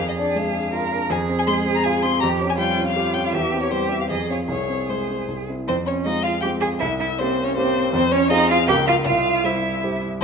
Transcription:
0.00 1.06 F2 medium
0.00 0.72 G#4 medium
0.09 0.12 D#5 medium
0.18 0.47 D4 medium
0.18 0.38 D5 medium
0.36 0.65 G#3 medium
0.36 0.92 F5 loud
0.54 0.84 D4 medium
0.73 1.02 F4 medium
0.73 1.12 A#4 medium
0.91 1.09 D4 medium
1.10 2.18 F2 medium
1.10 2.19 G#4 loud
1.10 1.18 G#5 loud
1.29 1.59 C4 medium
1.39 1.42 G#5 loud
1.47 1.77 G#3 medium
1.47 1.55 C6 loud
1.66 1.95 C4 medium
1.75 1.85 A#5 loud
1.84 2.15 F4 medium
1.84 2.04 G#5 loud
2.02 2.22 C4 medium
2.02 2.20 C6 loud
2.20 3.32 F2 medium
2.20 2.57 G4 medium
2.20 2.29 A#5 loud
2.41 2.71 C#4 medium
2.49 2.53 G#5 loud
2.58 2.89 G3 medium
2.58 2.95 F4 medium
2.58 2.86 G5 loud
2.79 3.08 C#4 medium
2.87 3.16 F5 loud
2.96 3.36 F4 medium
2.96 3.27 G4 medium
3.14 3.34 C#4 medium
3.14 3.24 G5 loud
3.26 3.32 F5 medium
3.32 4.08 E2 medium
3.32 3.71 G4 medium
3.32 3.61 E5 loud
3.53 3.84 C4 medium
3.63 3.73 C#5 medium
3.71 4.02 G3 medium
3.71 4.09 G4 medium
3.71 3.90 C5 medium
3.91 4.10 C4 medium
3.91 4.00 E5 medium
4.01 4.04 F5 medium
4.10 4.48 F2 medium
4.10 4.47 G#4 medium
4.10 4.29 D#5 medium
4.30 4.47 C4 soft
4.30 4.48 F4 soft
4.30 4.39 C#5 medium
4.48 5.25 C2 medium
4.48 5.45 G#4 medium
4.48 4.91 C#5 medium
4.69 5.01 C4 medium
4.89 5.20 G#3 soft
4.89 5.29 C5 medium
5.10 5.29 C4 soft
5.28 5.66 C2 soft
5.49 5.66 C4 soft
5.49 5.66 E4 soft
5.68 6.05 F2 medium
5.68 5.75 C4 medium
5.68 5.76 C5 loud
5.86 6.08 C#4 medium
5.86 5.94 C#5 medium
6.05 6.40 G#3 medium
6.05 6.40 C4 medium
6.05 6.23 D#4 medium
6.05 6.40 F4 medium
6.05 6.24 D#5 loud
6.23 6.31 F4 medium
6.23 6.41 F5 loud
6.41 6.78 G#3 medium
6.41 6.50 G4 medium
6.41 6.49 G5 medium
6.45 6.79 C4 medium
6.45 6.79 F4 medium
6.60 6.69 G#4 medium
6.60 6.68 G#5 loud
6.80 7.18 C2 medium
6.80 6.88 E4 medium
6.80 6.99 E5 medium
6.99 7.07 E4 medium
6.99 7.20 E5 medium
7.18 7.53 A#3 medium
7.18 7.43 C4 medium
7.18 7.54 C#4 medium
7.18 7.54 G4 medium
7.18 7.46 C5 loud
7.44 7.56 C#4 medium
7.44 7.56 C#5 loud
7.57 7.90 A#3 medium
7.57 7.93 C4 medium
7.57 7.90 C#4 medium
7.57 7.90 G4 medium
7.57 7.93 C5 loud
7.93 8.29 F2 medium
7.93 8.01 C4 loud
7.93 8.13 C5 loud
8.12 8.30 C#4 loud
8.12 8.32 C#5 loud
8.30 8.64 C4 medium
8.30 8.49 D#4 loud
8.30 8.65 F4 medium
8.30 8.65 G#4 medium
8.30 8.49 D#5 loud
8.50 8.58 F4 loud
8.50 8.68 F5 loud
8.68 9.05 C#2 medium
8.68 9.03 A#3 medium
8.68 9.03 F4 medium
8.68 8.76 G4 loud
8.68 9.03 A#4 medium
8.68 8.86 G5 loud
8.87 8.95 F4 loud
8.87 8.94 F5 loud
9.05 9.43 C2 medium
9.05 9.47 F4 loud
9.05 9.46 F5 loud
9.44 9.79 G3 medium
9.44 10.04 E4 medium
9.44 9.80 G4 medium
9.44 9.80 C5 medium
9.44 10.03 E5 medium
9.84 10.19 G3 soft
9.84 10.19 G4 medium
9.84 10.19 C5 medium

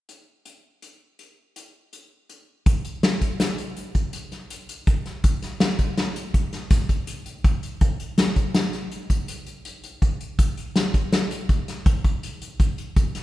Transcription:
0.09 closed hi-hat medium
0.45 closed hi-hat soft
0.82 closed hi-hat medium
1.19 closed hi-hat soft
1.56 closed hi-hat medium
1.93 closed hi-hat medium
2.29 closed hi-hat soft
2.66 kick loud
2.66 closed hi-hat medium
2.85 closed hi-hat medium
3.03 snare loud
3.03 closed hi-hat medium
3.21 kick medium
3.21 closed hi-hat medium
3.40 snare loud
3.40 closed hi-hat medium
3.58 closed hi-hat medium
3.77 closed hi-hat medium
3.95 kick medium
3.95 closed hi-hat medium
4.13 closed hi-hat medium
4.32 snare soft
4.32 closed hi-hat medium
4.50 closed hi-hat medium
4.69 closed hi-hat medium
4.87 kick medium
4.87 closed hi-hat medium
5.06 snare soft
5.06 closed hi-hat soft
5.24 kick medium
5.24 closed hi-hat medium
5.42 snare soft
5.42 closed hi-hat medium
5.60 snare loud
5.60 closed hi-hat medium
5.79 kick medium
5.79 closed hi-hat medium
5.97 snare medium
5.97 closed hi-hat medium
6.16 closed hi-hat medium
6.34 kick medium
6.34 closed hi-hat medium
6.53 snare soft
6.53 closed hi-hat medium
6.71 kick loud
6.71 snare soft
6.71 closed hi-hat medium
6.89 kick medium
6.89 closed hi-hat medium
7.07 closed hi-hat medium
7.26 closed hi-hat medium
7.44 kick loud
7.44 closed hi-hat medium
7.63 closed hi-hat medium
7.81 kick medium
7.81 closed hi-hat medium
8.00 closed hi-hat medium
8.18 snare loud
8.18 closed hi-hat medium
8.36 kick medium
8.36 closed hi-hat medium
8.54 snare loud
8.54 closed hi-hat medium
8.73 snare soft
8.73 closed hi-hat medium
8.92 closed hi-hat medium
9.10 kick medium
9.10 closed hi-hat medium
9.28 closed hi-hat medium
9.46 closed hi-hat medium
9.65 closed hi-hat medium
9.84 closed hi-hat medium
10.02 kick medium
10.02 closed hi-hat medium
10.21 closed hi-hat medium
10.39 kick medium
10.39 closed hi-hat medium
10.57 closed hi-hat medium
10.76 snare loud
10.76 closed hi-hat medium
10.94 kick medium
10.94 closed hi-hat medium
11.12 snare medium
11.12 closed hi-hat medium
11.31 closed hi-hat medium
11.49 kick medium
11.49 closed hi-hat medium
11.68 snare soft
11.68 closed hi-hat medium
11.86 kick loud
11.86 closed hi-hat medium
12.04 kick medium
12.04 closed hi-hat medium
12.23 closed hi-hat medium
12.42 closed hi-hat medium
12.60 kick medium
12.60 closed hi-hat medium
12.78 closed hi-hat medium
12.96 kick medium
12.96 closed hi-hat medium
13.15 snare soft
13.15 closed hi-hat medium

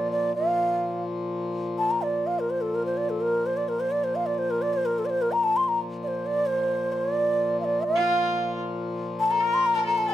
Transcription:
0.00 0.33 A#2 medium
0.00 0.33 F3 medium
0.00 0.11 D5 medium
0.12 0.34 D5 medium
0.34 7.83 A#2 medium
0.34 7.83 F3 medium
0.34 1.03 F5 loud
1.78 1.92 A5 medium
1.91 2.04 A#5 medium
2.02 2.28 D5 medium
2.27 2.41 F5 medium
2.39 2.52 A#4 medium
2.50 2.63 C5 medium
2.61 2.76 A4 medium
2.75 2.85 A#4 medium
2.86 2.99 C5 medium
2.97 3.11 D5 medium
3.10 3.23 A4 medium
3.21 3.48 A#4 loud
3.46 3.58 C5 medium
3.57 3.70 D5 medium
3.69 3.82 A#4 medium
3.80 3.93 C5 loud
3.91 4.05 D5 medium
4.04 4.17 C5 medium
4.15 4.28 F5 medium
4.26 4.35 D5 medium
4.35 4.52 C5 medium
4.35 4.40 D5 medium
4.50 4.63 A#4 medium
4.62 4.75 D5 medium
4.73 4.87 C5 loud
4.86 5.00 A#4 medium
4.99 5.07 A4 medium
5.05 5.11 D5 medium
5.10 5.23 C5 loud
5.22 5.33 A#4 medium
5.32 5.45 A#5 loud
5.44 5.58 A5 loud
5.57 5.64 C6 loud
5.64 5.70 C6 medium
5.68 5.79 A#5 medium
6.03 6.09 D5 medium
6.08 6.28 C5 medium
6.26 6.48 D5 medium
6.46 6.92 C5 medium
6.92 7.12 C5 medium
7.12 7.60 D5 medium
7.60 7.66 F5 medium
7.65 7.86 D5 medium
7.84 10.14 A#2 medium
7.84 10.14 F3 medium
7.84 8.52 F5 loud
7.95 8.59 F4 medium
9.20 9.32 A5 loud
9.30 9.43 A4 medium
9.30 9.55 A#5 medium
9.41 9.73 A#4 medium
9.54 9.68 C6 loud
9.66 9.77 A#5 loud
9.74 9.84 A#4 medium
9.74 9.86 A5 medium
9.85 10.06 A4 medium
9.85 9.99 A#5 loud
9.98 10.11 A5 medium
10.08 10.14 A4 medium
10.08 10.14 F5 loud

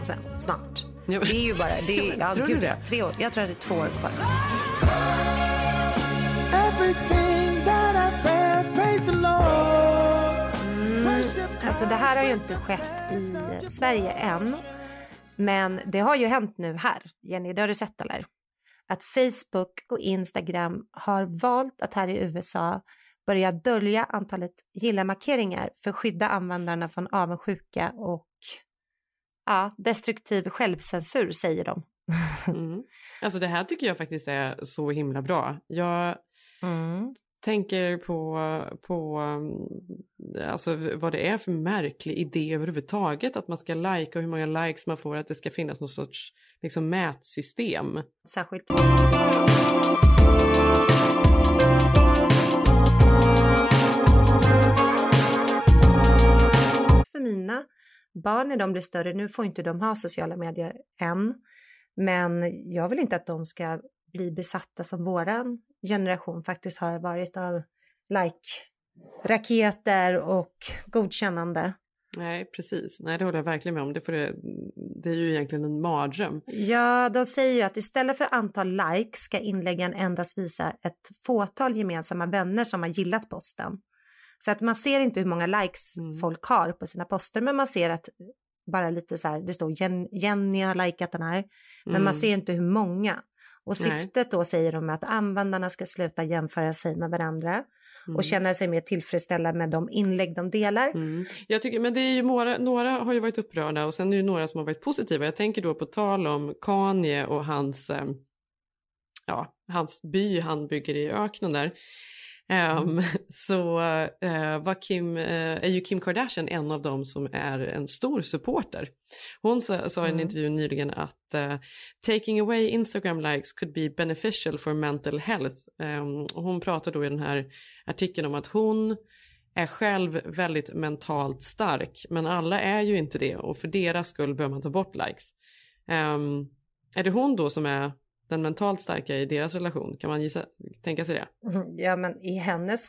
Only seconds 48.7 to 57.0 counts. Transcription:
48.70 49.04 F3 loud
48.70 52.62 F3 medium
48.70 49.05 C4 medium
48.70 49.05 D4 medium
48.70 49.06 E4 loud
48.70 52.62 E5 medium
48.70 55.44 C6 medium
48.70 52.62 D6 loud
48.77 49.05 C2 loud
48.77 49.06 C4 loud
48.77 49.06 C5 loud
48.77 closed hi-hat loud
48.77 shaker medium
48.97 closed hi-hat medium
49.11 49.94 F3 loud
49.11 49.95 C4 medium
49.11 49.40 D4 medium
49.11 49.95 D4 medium
49.11 49.96 E4 loud
49.11 49.40 D5 loud
49.11 closed hi-hat medium
49.11 shaker medium
49.33 closed hi-hat medium
49.48 cross-stick medium
49.48 snare loud
49.48 closed hi-hat medium
49.48 shaker medium
49.68 closed hi-hat medium
49.83 closed hi-hat medium
49.83 shaker medium
50.03 50.15 C#2 medium
50.03 kick loud
50.03 closed hi-hat medium
50.17 50.74 D2 loud
50.17 50.84 F3 loud
50.17 51.20 A3 loud
50.17 50.84 C4 medium
50.17 50.84 D4 medium
50.17 50.85 E4 loud
50.17 51.20 A4 loud
50.17 kick loud
50.17 closed hi-hat loud
50.17 shaker medium
50.39 closed hi-hat medium
50.53 closed hi-hat medium
50.53 shaker medium
50.75 closed hi-hat soft
50.87 51.87 F3 loud
50.87 51.87 C4 medium
50.87 51.88 D4 medium
50.87 51.88 E4 loud
50.87 cross-stick loud
50.87 snare loud
50.87 closed hi-hat loud
50.87 shaker medium
51.10 closed hi-hat medium
51.24 51.53 D2 medium
51.24 kick loud
51.24 closed hi-hat medium
51.24 high woodblock medium
51.24 shaker medium
51.44 closed hi-hat medium
51.44 high woodblock medium
51.59 51.88 C2 medium
51.59 51.87 C4 loud
51.59 51.87 C5 loud
51.59 closed hi-hat loud
51.59 shaker medium
51.80 closed hi-hat medium
51.93 52.64 F3 medium
51.93 52.64 C4 medium
51.93 52.65 D4 medium
51.93 52.23 D4 loud
51.93 52.66 E4 loud
51.93 52.23 D5 loud
51.93 kick loud
51.93 closed hi-hat medium
51.93 shaker medium
52.15 closed hi-hat medium
52.30 cross-stick medium
52.30 snare loud
52.30 closed hi-hat medium
52.30 shaker medium
52.51 closed hi-hat medium
52.64 53.50 A#1 loud
52.64 52.87 A#3 loud
52.64 52.88 C4 medium
52.64 52.88 C#4 medium
52.64 52.89 G#4 loud
52.64 57.04 A#4 medium
52.64 57.04 G#5 medium
52.64 closed hi-hat medium
52.64 shaker medium
52.86 closed hi-hat medium
52.99 53.66 A#3 medium
52.99 54.02 A#3 loud
52.99 53.66 C4 medium
52.99 53.67 C#4 medium
52.99 53.67 G#4 loud
52.99 54.02 A#4 loud
52.99 kick loud
52.99 closed hi-hat loud
52.99 shaker medium
53.22 closed hi-hat medium
53.35 closed hi-hat medium
53.35 shaker medium
53.57 closed hi-hat soft
53.70 54.70 A#3 loud
53.70 54.70 C4 medium
53.70 54.71 C#4 medium
53.70 54.71 G#4 loud
53.70 cross-stick loud
53.70 snare loud
53.70 closed hi-hat loud
53.70 shaker medium
53.92 closed hi-hat medium
54.06 54.35 G#1 medium
54.06 kick loud
54.06 closed hi-hat medium
54.06 high woodblock medium
54.06 shaker medium
54.27 closed hi-hat medium
54.27 high woodblock medium
54.41 54.70 G#1 loud
54.41 54.70 C4 loud
54.41 54.70 C5 loud
54.41 closed hi-hat loud
54.41 shaker medium
54.62 closed hi-hat medium
54.75 55.59 A#3 loud
54.75 55.05 C#4 medium
54.75 55.60 C#4 medium
54.75 55.61 G#4 loud
54.75 55.60 C5 medium
54.75 55.05 C#5 loud
54.75 closed hi-hat medium
54.75 shaker medium
54.97 closed hi-hat medium
55.12 cross-stick medium
55.12 snare loud
55.12 closed hi-hat medium
55.12 shaker medium
55.33 closed hi-hat medium
55.47 57.04 A#5 medium
55.47 closed hi-hat medium
55.47 shaker medium
55.67 55.79 A1 loud
55.67 kick medium
55.67 closed hi-hat medium
55.81 56.39 A#1 loud
55.81 56.48 A#3 medium
55.81 56.84 A#3 loud
55.81 56.48 C4 medium
55.81 56.49 C#4 loud
55.81 56.49 G#4 loud
55.81 56.84 A#4 loud
55.81 kick loud
55.81 closed hi-hat loud
55.81 shaker medium
56.04 closed hi-hat medium
56.18 closed hi-hat medium
56.18 shaker medium
56.39 closed hi-hat soft
56.52 57.04 A#3 medium
56.52 57.04 C4 medium
56.52 57.04 C#4 medium
56.52 57.04 G#4 loud
56.52 cross-stick loud
56.52 snare loud
56.52 closed hi-hat loud
56.52 shaker medium
56.74 closed hi-hat medium
56.89 57.04 A#1 medium
56.89 kick loud
56.89 closed hi-hat medium
56.89 high woodblock medium
56.89 shaker medium

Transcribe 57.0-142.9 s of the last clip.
för mina barn när de blir större. Nu får inte de ha sociala medier än. Men jag vill inte att de ska bli besatta som våran generation faktiskt har varit av like-raketer och godkännande. Nej, precis. Nej, det håller jag verkligen med om. Det, får det, det är ju egentligen en mardröm. Ja, de säger ju att istället för antal likes ska inläggen endast visa ett fåtal gemensamma vänner som har gillat posten. Så att man ser inte hur många likes folk har på sina poster, men man ser att bara lite så här, det står Jen, Jenny har likat den här, men Mm. man ser inte hur många. Och Nej. syftet då säger de att användarna ska sluta jämföra sig med varandra Mm. och känna sig mer tillfredsställda med de inlägg de delar. Mm. Jag tycker, men det är ju några, några har ju varit upprörda och sen är det några som har varit positiva. Jag tänker då på tal om Kanye och hans, eh, ja, hans by han bygger i öknen där. Ehm, så eh, var Kim, eh, är ju Kim Kardashian en av dem som är en stor supporter. Hon sa, sa i en Mm. intervju nyligen att eh, taking away Instagram likes could be beneficial for mental health. Ehm, och hon pratar då i den här artikeln om att hon är själv väldigt mentalt stark, men alla är ju inte det och för deras skull bör man ta bort likes. Ehm, är det hon då som är den mentalt starka i deras relation? Kan man gissa, tänka sig det? Mm, ja, men i hennes